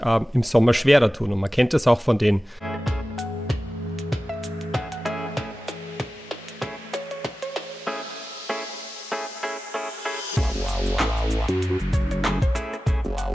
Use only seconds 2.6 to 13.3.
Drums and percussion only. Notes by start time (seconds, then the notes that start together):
2.74 cross-stick
2.87 kick, snare, closed hi-hat
3.19 closed hi-hat, shaker
3.49 kick, snare, closed hi-hat
3.99 closed hi-hat
4.12 kick, snare, closed hi-hat
4.44 closed hi-hat, shaker
4.61 closed hi-hat
4.74 kick, snare, closed hi-hat
4.92 closed hi-hat
5.06 cross-stick, closed hi-hat
5.37 kick, snare, closed hi-hat
5.68 snare, closed hi-hat, shaker
6.00 kick, snare, closed hi-hat
6.31 snare
6.48 closed hi-hat
6.62 kick, snare, closed hi-hat
6.94 snare, closed hi-hat, shaker
7.11 closed hi-hat
7.24 kick, snare, closed hi-hat
7.42 closed hi-hat
7.56 snare, closed hi-hat
10.37 kick, closed hi-hat, crash, shaker
10.55 shaker
10.69 closed hi-hat, shaker
10.86 shaker
11.00 clap, closed hi-hat, shaker
11.17 shaker
11.31 shaker
11.48 closed hi-hat, shaker
11.62 closed hi-hat, shaker
11.80 shaker
11.93 kick, closed hi-hat, shaker
12.11 closed hi-hat, shaker
12.25 clap, closed hi-hat, shaker
12.42 kick, closed hi-hat, shaker
12.56 closed hi-hat, shaker
12.74 cross-stick, shaker
12.87 kick, closed hi-hat, shaker
13.05 shaker
13.18 closed hi-hat, shaker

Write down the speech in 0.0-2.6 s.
äh, im Sommer schwerer tun. Und man kennt das auch von den